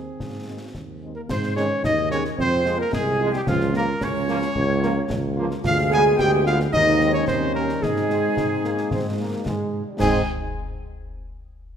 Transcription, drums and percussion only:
0.20 concert bass drum, snare
0.74 concert bass drum, snare
1.29 concert bass drum, snare, crash
1.43 snare
1.57 snare
1.84 concert bass drum, snare
2.11 snare
2.25 snare
2.38 concert bass drum
2.66 snare
2.93 concert bass drum, snare
3.33 snare
3.47 concert bass drum, snare
3.60 snare
3.74 snare
4.01 concert bass drum, snare
4.28 snare
4.42 snare
4.55 concert bass drum
4.83 snare
5.10 concert bass drum, snare
5.51 snare
5.64 concert bass drum, snare, crash
5.78 snare
5.92 snare
6.19 concert bass drum, snare
6.46 snare
6.60 snare
6.73 concert bass drum
7.00 snare
7.28 concert bass drum, snare
7.69 snare
7.83 concert bass drum, snare
7.96 snare
8.10 snare
8.37 concert bass drum, snare
8.64 snare
8.78 snare
8.91 concert bass drum, snare
9.46 concert bass drum, snare
10.00 concert bass drum, snare, crash

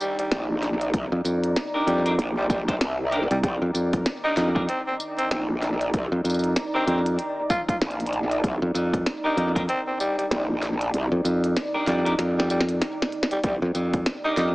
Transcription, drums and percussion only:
0.00 tambourine
0.19 closed hi-hat
0.32 snare, closed hi-hat
0.63 snare, closed hi-hat
0.81 closed hi-hat
0.94 kick, closed hi-hat
1.25 closed hi-hat, tambourine
1.44 closed hi-hat
1.56 snare, closed hi-hat
1.88 closed hi-hat
2.06 closed hi-hat
2.19 closed hi-hat
2.50 kick, closed hi-hat, tambourine
2.68 kick, closed hi-hat
2.81 snare, closed hi-hat
3.12 closed hi-hat
3.31 closed hi-hat
3.43 kick, closed hi-hat
3.75 closed hi-hat, tambourine
3.93 kick, closed hi-hat
4.06 snare, closed hi-hat
4.37 snare, closed hi-hat
4.56 kick
4.69 closed hi-hat
5.00 tambourine
5.19 closed hi-hat
5.31 snare, closed hi-hat
5.63 snare, closed hi-hat
5.81 closed hi-hat
5.94 kick, closed hi-hat
6.25 closed hi-hat, tambourine
6.30 tambourine
6.34 tambourine
6.39 tambourine
6.44 closed hi-hat
6.56 snare, closed hi-hat
6.88 closed hi-hat
7.06 closed hi-hat
7.19 closed hi-hat
7.50 kick, tambourine
7.69 kick, closed hi-hat
7.82 snare, closed hi-hat
7.91 closed hi-hat
8.00 closed hi-hat
8.06 closed hi-hat
8.13 closed hi-hat
8.31 closed hi-hat
8.44 kick, closed hi-hat
8.75 closed hi-hat, tambourine
8.94 kick, closed hi-hat
9.06 snare, closed hi-hat
9.38 closed hi-hat
9.56 kick, closed hi-hat
9.69 closed hi-hat
10.00 tambourine
10.19 closed hi-hat
10.31 snare, closed hi-hat
10.63 snare, closed hi-hat
10.81 closed hi-hat
10.94 closed hi-hat
11.25 closed hi-hat, tambourine
11.44 closed hi-hat
11.57 snare, closed hi-hat
11.88 snare, closed hi-hat
12.06 closed hi-hat
12.19 snare, closed hi-hat
12.40 snare
12.50 closed hi-hat, tambourine
12.61 snare
12.69 closed hi-hat
12.82 snare, closed hi-hat
13.02 snare
13.12 closed hi-hat
13.23 snare
13.31 closed hi-hat
13.44 kick, closed hi-hat
13.75 closed hi-hat, tambourine
13.94 kick, closed hi-hat
14.06 snare, closed hi-hat
14.37 snare, closed hi-hat

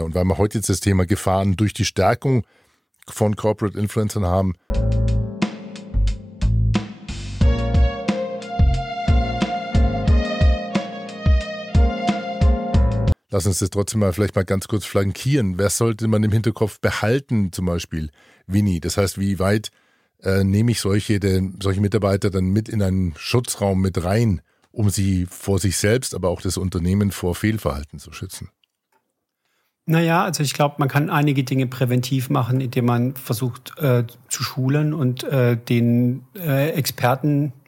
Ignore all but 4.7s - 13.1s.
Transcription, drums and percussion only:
4.74 closed hi-hat
4.92 closed hi-hat
5.08 closed hi-hat
5.42 snare, closed hi-hat
5.76 closed hi-hat
6.07 closed hi-hat
6.42 closed hi-hat
6.74 snare, closed hi-hat
7.09 open hi-hat
7.41 kick, closed hi-hat
7.59 closed hi-hat
7.74 kick, closed hi-hat
8.08 snare, closed hi-hat
8.42 closed hi-hat
8.59 kick
8.74 closed hi-hat
9.08 kick, closed hi-hat
9.41 snare, closed hi-hat
9.75 kick, closed hi-hat
10.08 kick, closed hi-hat
10.25 closed hi-hat
10.41 kick, closed hi-hat
10.75 snare, closed hi-hat
11.09 closed hi-hat
11.26 kick
11.41 closed hi-hat
11.75 kick, closed hi-hat
12.07 snare, closed hi-hat
12.41 kick, closed hi-hat
12.74 kick, closed hi-hat
12.92 closed hi-hat
13.08 kick, closed hi-hat

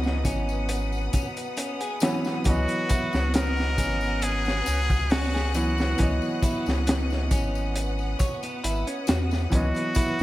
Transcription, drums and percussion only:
0.03 snare, tambourine
0.25 kick, closed hi-hat, tambourine
0.49 tambourine
0.69 closed hi-hat, tambourine
0.92 tambourine
1.13 kick, closed hi-hat, tambourine
1.37 closed hi-hat, tambourine
1.57 closed hi-hat, tambourine
1.81 closed hi-hat, tambourine
2.00 snare, closed hi-hat, tambourine
2.25 snare, tambourine
2.44 kick, closed hi-hat, tambourine
2.68 closed hi-hat, tambourine
2.89 kick, closed hi-hat, tambourine
3.13 snare, tambourine
3.34 snare, closed hi-hat, tambourine
3.57 snare, tambourine
3.78 kick, closed hi-hat, tambourine
4.01 tambourine
4.22 closed hi-hat, tambourine
4.45 snare, tambourine
4.66 closed hi-hat, tambourine
4.90 kick, tambourine
5.10 snare, open hi-hat, tambourine
5.33 snare, tambourine
5.54 closed hi-hat, tambourine
5.78 snare, tambourine
5.98 kick, closed hi-hat, tambourine
6.22 tambourine
6.42 kick, closed hi-hat, tambourine
6.66 snare, tambourine
6.87 snare, closed hi-hat, tambourine
7.10 snare, tambourine
7.31 kick, closed hi-hat, tambourine
7.55 tambourine
7.76 closed hi-hat, tambourine
7.99 tambourine
8.19 kick, closed hi-hat, tambourine
8.43 closed hi-hat, tambourine
8.64 closed hi-hat, tambourine
8.87 closed hi-hat, tambourine
9.07 snare, closed hi-hat, tambourine
9.31 snare, tambourine
9.52 kick, closed hi-hat, tambourine
9.75 closed hi-hat, tambourine
9.95 kick, closed hi-hat, tambourine
10.19 tambourine

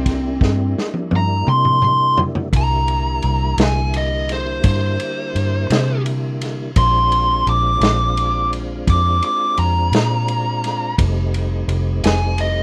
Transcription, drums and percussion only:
0.06 kick, snare, ride
0.41 kick, snare
0.78 snare
0.94 high tom
1.11 high tom
1.47 mid tom
1.65 mid tom
1.82 mid tom
2.17 floor tom
2.35 floor tom
2.53 kick, ride
2.88 ride
3.22 ride
3.58 snare, ride
3.94 ride
4.29 snare, ride
4.64 kick, ride
5.00 ride
5.36 ride
5.70 snare, ride
6.06 ride
6.41 snare, ride
6.76 kick, ride
7.12 ride
7.47 ride
7.81 snare, ride
8.17 ride
8.53 ride
8.87 kick, ride
9.22 ride
9.57 ride
9.93 snare, ride
10.28 ride
10.64 snare, ride
10.98 kick, ride
11.34 ride
11.69 ride
12.04 snare, ride
12.38 ride

